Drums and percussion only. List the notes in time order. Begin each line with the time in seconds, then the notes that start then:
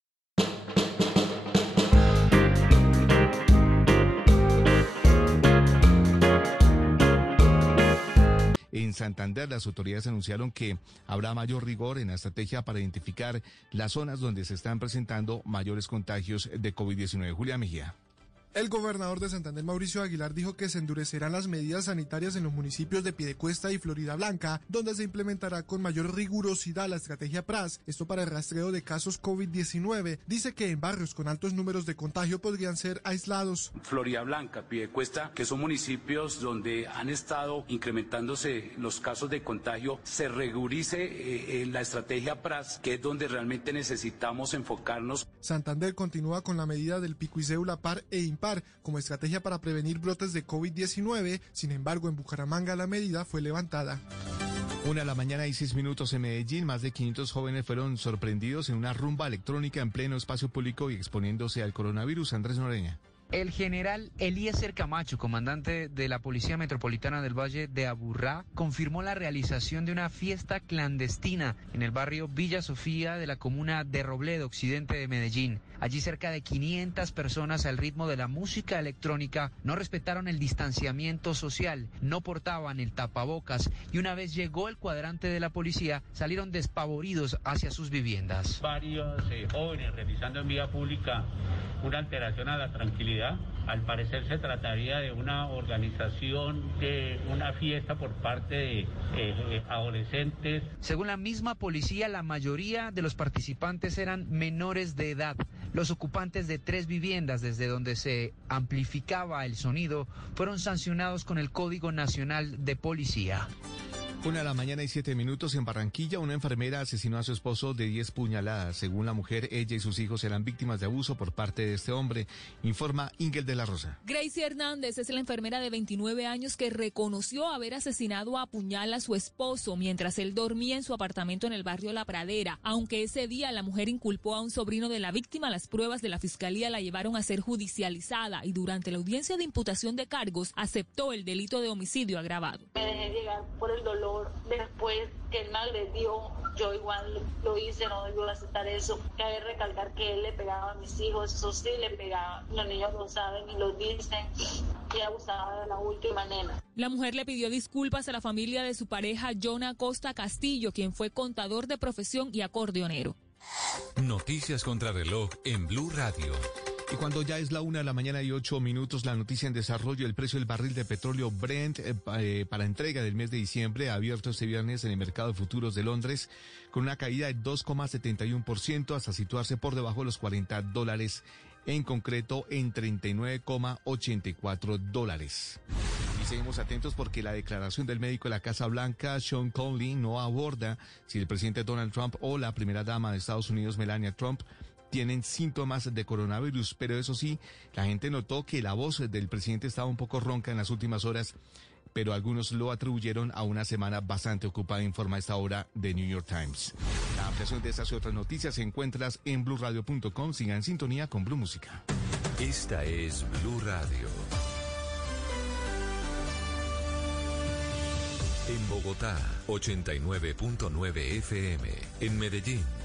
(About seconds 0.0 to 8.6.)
0.38 snare
0.76 snare
0.99 snare
1.16 snare
1.55 snare
1.77 snare
1.93 kick, crash
2.15 closed hi-hat
2.32 closed hi-hat
2.55 closed hi-hat
2.71 kick, cross-stick, closed hi-hat
2.93 closed hi-hat
3.10 closed hi-hat
3.33 closed hi-hat
3.48 kick, closed hi-hat
3.88 closed hi-hat
4.27 kick, cross-stick, closed hi-hat
4.49 closed hi-hat
4.66 open hi-hat
5.05 kick, closed hi-hat
5.27 closed hi-hat
5.43 closed hi-hat
5.66 closed hi-hat
5.82 kick, cross-stick, closed hi-hat
6.05 closed hi-hat
6.21 closed hi-hat
6.45 closed hi-hat
6.60 kick, closed hi-hat
7.00 closed hi-hat
7.39 kick, cross-stick, closed hi-hat
7.61 closed hi-hat
7.78 open hi-hat
8.16 kick, closed hi-hat
8.39 closed hi-hat